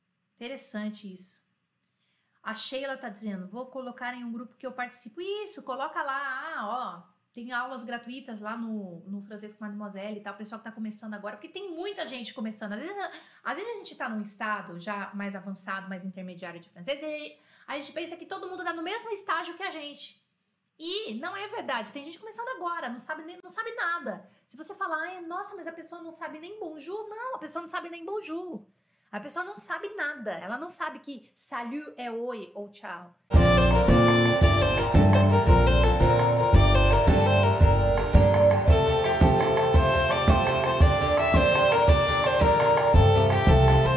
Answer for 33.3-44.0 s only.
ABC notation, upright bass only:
X:1
M:6/8
L:1/8
Q:3/8=112
K:Gm
V:1 name="Upright bass" clef=bass
B,,,3 B,,3 | G,,,3 G,,3 | B,,,3 B,,3 | G,,,3 G,,3 |
G,,,3 G,,3 | z6 | z6 | z6 |
z6 | G,,3 C,,2 C,, |]